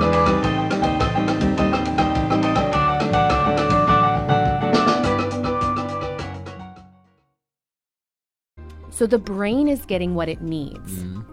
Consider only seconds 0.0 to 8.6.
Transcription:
Already playing: E2 G#3
0.00 D4 E4 G#4 B4 D5, cross-stick
0.12 E4 G#4 B4 D5, ride
0.25 G3 C4 D#4 G#4 B4 D5, kick, cross-stick, ride
0.43 A1 A2 A4 C5 D#5 G5, kick, ride
0.57 C5 D#5 G5
0.70 G3 C4 D#4, muted cavaquinho stroke, cross-stick, ride
0.81 D#2 C5 D#5 G5, kick, ride
0.99 A1 A2 A4 C5 D#5 G5, kick, cross-stick, ride
1.15 G3 C4 D#4 C5 D#5 G5
1.27 A4 C5 D#5 G5, cross-stick, ride
1.38 D#2 G3 C4 D#4, kick, ride
1.57 D#2 A2 G3 C4 D#4 A4 C5 D#5 G5, kick, ride
1.72 C5 D#5 G5, cross-stick
1.85 muted cavaquinho stroke, ride
1.95 D#2 G3 C4 D#4 D#5 G5, kick, cross-stick, ride
2.00 C5
2.15 A1 A2, kick, ride
2.30 G3 C4 D#4 C5 D#5 G5, cross-stick
2.42 A4 C5 D#5 G5, ride
2.55 F#3 A3 D4 C5 D#5 G5, kick, cross-stick, ride
2.72 D2 D3 D4 A4 D5 F#5, kick, ride
2.88 A4 D5 F#5
3.00 F#3 A3 D4, muted cavaquinho stroke, cross-stick, ride
3.10 A1 D5 F#5, kick, ride
3.15 A4
3.29 D2 A2 D4 A4 D5 F#5, kick, cross-stick, ride
3.44 F#3 A3 D4 A4 D5 F#5
3.56 D4 A4 D5 F#5, cross-stick, ride
3.68 A1 F#3 A3, kick, ride
3.72 D4
3.87 A1 D3 F#3 A3 D4 A4 D5 F#5, kick, high tom
4.03 A4 D5 F#5
4.15 muted cavaquinho stroke, kick
4.28 A1 F#3 A3 D4 A4 D5 F#5, mid tom
4.45 G#1, kick
4.61 F#3 A3 D4 A4 D5 F#5
4.73 D4 A4 D5 F#5, snare
4.86 E3 B3 D4 A4 D5 F#5, snare
5.03 G1 G2 E4 G4 B4 D5, kick, cross-stick, closed hi-hat
5.19 G4 B4 D5, cross-stick
5.31 E3 B3 D4, muted cavaquinho stroke, closed hi-hat
5.43 G4 B4 D5, kick, cross-stick
5.61 G1 D3 E3 B3 D4, kick, closed hi-hat
5.76 E3 B3 D4 G4 B4 D5, cross-stick, closed hi-hat
5.88 E4 G4 B4 D5, closed hi-hat
6.01 G4 B4 D5, kick, cross-stick
6.18 F#1 F#2 E3 A#3 C#4 E4 A#4 C#5 F#5, kick, cross-stick, closed hi-hat
6.34 muted cavaquinho stroke, closed hi-hat
6.45 E3 A#3 C#4 E4 A#4 C#5 F#5, cross-stick, closed hi-hat
6.57 F#2 C#5 F#5, kick, closed hi-hat
6.61 A#4
6.76 F#2 C#3, kick, cross-stick, closed hi-hat
6.92 A#4 C#5 F#5
7.04 E3 A#3 C#4 E4 A#4 C#5 F#5, closed hi-hat
7.15 C#2 F#5, kick, cross-stick, closed hi-hat
7.19 A#4 C#5

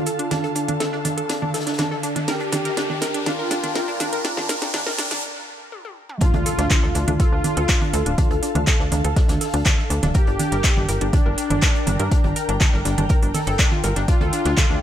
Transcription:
Already playing: D3 D4 F4 A4 F5 A5, riser
0.06 A4, closed hi-hat, open hi-hat
0.19 D4, closed hi-hat
0.31 D4, snare, closed hi-hat, low conga
0.44 A4, closed hi-hat
0.55 D4, closed hi-hat, open hi-hat
0.68 D4, closed hi-hat, low conga
0.80 A4, snare, closed hi-hat
0.92 D4, snare
1.04 D4, snare, closed hi-hat, open hi-hat, low conga
1.18 A4, closed hi-hat
1.29 D4, snare, closed hi-hat
1.42 D4, low conga
1.54 A4, snare, closed hi-hat, open hi-hat
1.60 snare, closed hi-hat
1.67 D4, snare, closed hi-hat
1.72 snare, closed hi-hat
1.78 D4, snare, closed hi-hat, low conga
1.91 A4, snare
2.03 D4, closed hi-hat, open hi-hat
2.16 D4, snare, closed hi-hat, low conga
2.28 G4 A#4, snare, closed hi-hat
2.37 D4 A#4, closed hi-hat
2.52 D4 G5, snare, closed hi-hat, open hi-hat, low conga
2.65 A#4, snare, closed hi-hat
2.77 D4, snare, closed hi-hat
2.90 D4, snare, low conga
3.01 A#4, snare, closed hi-hat, open hi-hat
3.14 D4, snare, closed hi-hat
3.19 A#5
3.26 D4 F4, snare, closed hi-hat, low conga
3.39 A#4
3.51 D4, snare, open hi-hat
3.64 D4, closed hi-hat, low conga
3.75 A#4, snare, closed hi-hat
3.88 D4, closed hi-hat
4.00 D4, snare, open hi-hat, low conga
4.13 A#4, closed hi-hat
4.24 D4, snare, closed hi-hat
4.37 D4, snare, closed hi-hat, low conga
4.49 A#4, snare, closed hi-hat, open hi-hat
4.62 D4, snare, closed hi-hat
4.74 D4, snare, closed hi-hat, low conga
4.86 A#4, snare
4.98 D4, snare, open hi-hat
5.11 D4, snare, closed hi-hat, low conga
5.72 high tom
5.85 high tom
6.09 mid tom
6.21 D4 F4, kick, closed hi-hat, impact
6.34 D2 D4, closed hi-hat, low conga
6.44 A4 F5, closed hi-hat, open hi-hat
6.50 A4
6.58 D2 D4, snare, closed hi-hat
6.70 D4, kick, snare, clap, closed hi-hat, low conga
6.83 D2 A4, snare
6.95 D2 D4, closed hi-hat, open hi-hat
7.08 D2 D4 A5, closed hi-hat, low conga
7.20 F4 A4, kick, closed hi-hat
7.32 D2 D4
7.44 D4, closed hi-hat, open hi-hat, low conga
7.57 D2 A4, closed hi-hat
7.69 D4, kick, snare, clap, closed hi-hat
7.82 D4, closed hi-hat, low conga
7.93 D2 A4, closed hi-hat, open hi-hat
8.06 D1 D4, closed hi-hat
8.18 D4, kick, closed hi-hat, low conga
8.31 D2 A4, closed hi-hat
8.43 D4, closed hi-hat, open hi-hat
8.55 D2 D4, closed hi-hat, low conga
8.67 A4, kick, snare, clap, closed hi-hat
8.80 D2 D4, snare
8.92 D2 D4, snare, closed hi-hat, open hi-hat, low conga
9.04 D2 A4, closed hi-hat
9.16 D4, kick, snare, closed hi-hat
9.28 D2 D4, snare, closed hi-hat, open hi-hat, low conga
9.41 A4, snare, open hi-hat
9.54 D2 D4, closed hi-hat
9.66 D4, kick, snare, clap, closed hi-hat, low conga
9.78 A4, snare
9.90 D2 D4, closed hi-hat, open hi-hat
10.03 D1 D4, snare, closed hi-hat, low conga
10.14 G4 A#4, kick, closed hi-hat
10.20 A#4
10.27 G1 D4, closed hi-hat
10.38 D4 G5, closed hi-hat, open hi-hat, low conga
10.52 G1 A#4, snare, closed hi-hat
10.63 D4, kick, snare, clap, closed hi-hat
10.77 G1 D4, snare, low conga
10.89 G1 A#4, closed hi-hat, open hi-hat
11.01 G1 D4, closed hi-hat
11.13 D4, kick, closed hi-hat, low conga
11.19 A#5
11.26 G1 A#4
11.38 D4, closed hi-hat, open hi-hat
11.50 G1 D4, closed hi-hat, low conga
11.62 A#4, kick, snare, clap, closed hi-hat
11.75 D4, closed hi-hat
11.87 G1 D4, closed hi-hat, open hi-hat, low conga
12.00 G2 A#4, closed hi-hat
12.12 D4, kick, closed hi-hat
12.24 G1 D4, closed hi-hat, low conga
12.36 A#4, closed hi-hat, open hi-hat
12.49 G1 D4, closed hi-hat
12.60 D4, kick, snare, clap, closed hi-hat, low conga
12.73 G1 A#4, snare
12.85 G1 D4, snare, closed hi-hat, open hi-hat
12.98 G1 D4, closed hi-hat, low conga
13.09 A#4, kick, closed hi-hat
13.22 G1 D4, open hi-hat
13.34 A4, snare, open hi-hat, low conga
13.47 G1 A4, closed hi-hat
13.59 D4, kick, snare, clap, closed hi-hat
13.72 F4, snare, low conga
13.84 G1 A#4, closed hi-hat, open hi-hat
13.96 G1 D4, snare, closed hi-hat
14.08 D4 F4, kick, closed hi-hat
14.16 A4
14.21 D2 A4, closed hi-hat, low conga
14.33 D4, closed hi-hat, open hi-hat
14.45 D2 D4, snare, closed hi-hat
14.57 A4, kick, snare, clap, closed hi-hat, low conga
14.70 D2 D4, snare

